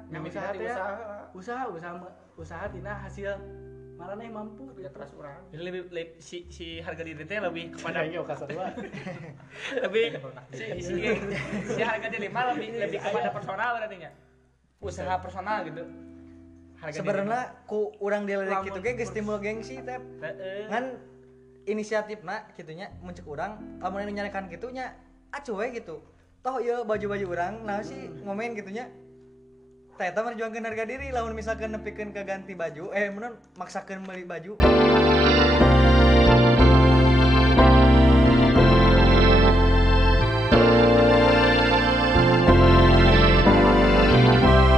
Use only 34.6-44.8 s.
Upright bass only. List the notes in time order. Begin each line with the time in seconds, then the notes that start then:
34.62 D2
35.61 C2
36.26 B1
36.59 C2
37.58 C2
38.23 E1
38.55 F1
40.19 A1
40.52 A#1
42.15 E1
42.48 F1
43.46 G1
44.11 B1
44.43 C2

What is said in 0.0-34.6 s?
Yang usaha ya. usaha. usaha usaha usaha tina hasil marane mampu. Kerja keras orang Jadi lebih, lebih- si si harga diri teh lebih kepada kayaknya oka sarua lebih si si, si harga diri mah lebih lebih kepada personal berarti nya. Usaha personal gitu. Sebenarnya ku urang diledek gitu ge geus timbul gengsi teh ngan inisiatif nak gitunya muncul orang lamun anu nyarekan gitunya acuh we gitu toh ya baju-baju orang nah sih ngomen gitunya. Teta merjuangkan harga diri lamun misalkan nepikeun ke ganti baju eh mun maksakeun beli baju